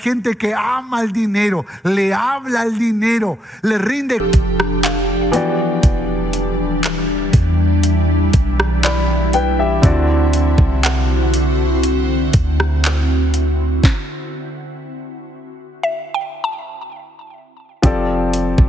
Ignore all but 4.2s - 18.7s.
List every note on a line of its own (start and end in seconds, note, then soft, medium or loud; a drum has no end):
4.20 5.29 F3 medium
4.20 5.30 F3 medium
4.20 5.29 C4 medium
4.20 9.79 D4 medium
4.20 5.30 G4 medium
4.20 5.30 A4 medium
4.20 5.31 D5 medium
4.33 5.30 F1 loud
4.33 kick medium
4.33 closed hi-hat medium
4.60 cross-stick loud
4.83 5.80 F5 medium
4.83 clap loud
4.83 closed hi-hat medium
5.32 9.29 E3 medium
5.32 9.79 E3 medium
5.32 9.79 G3 medium
5.32 9.29 B3 medium
5.32 8.80 F#4 medium
5.32 8.80 G4 medium
5.32 closed hi-hat medium
5.36 8.81 D5 medium
5.83 7.29 E1 loud
5.83 kick loud
5.83 closed hi-hat medium
6.33 closed hi-hat medium
6.83 clap loud
6.83 closed hi-hat medium
7.33 8.30 E2 loud
7.33 13.79 E4 medium
7.33 kick medium
7.33 closed hi-hat medium
7.83 closed hi-hat medium
8.33 9.80 B1 loud
8.33 kick medium
8.33 closed hi-hat medium
8.60 cross-stick loud
8.83 9.31 D5 medium
8.83 9.31 B5 medium
8.83 clap loud
8.83 closed hi-hat medium
9.33 9.58 B4 medium
9.33 9.57 G5 medium
9.33 closed hi-hat medium
9.59 10.07 G4 medium
9.59 10.06 E5 medium
9.82 10.56 D2 loud
9.82 13.79 D3 medium
9.82 13.79 C4 medium
9.82 13.80 E4 medium
9.82 13.79 F#4 medium
9.82 13.80 F#4 medium
9.82 kick loud
9.82 closed hi-hat medium
9.86 13.81 D5 medium
10.33 closed hi-hat medium
10.58 12.29 C2 loud
10.58 kick loud
10.83 12.58 F#5 medium
10.83 clap loud
10.83 closed hi-hat medium
11.34 closed hi-hat medium
11.83 closed hi-hat medium
12.33 13.80 D2 loud
12.33 kick loud
12.33 closed hi-hat medium
12.60 cross-stick medium
12.84 clap loud
12.84 closed hi-hat medium
13.34 closed hi-hat medium
13.84 kick loud
13.84 snare medium
15.83 17.58 E5 medium
16.14 17.86 G5 medium
16.44 18.13 A5 medium
17.82 18.56 F1 loud
17.82 18.68 F3 medium
17.82 18.68 G3 medium
17.82 18.68 C4 medium
17.82 18.68 D4 medium
17.82 18.68 G4 medium
17.82 18.68 A4 medium
17.82 kick loud
17.82 closed hi-hat medium
17.87 18.68 D5 medium
18.33 closed hi-hat medium
18.58 18.68 F1 loud
18.58 kick loud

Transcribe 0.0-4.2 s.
gente que ama el dinero, le habla al dinero, le rinde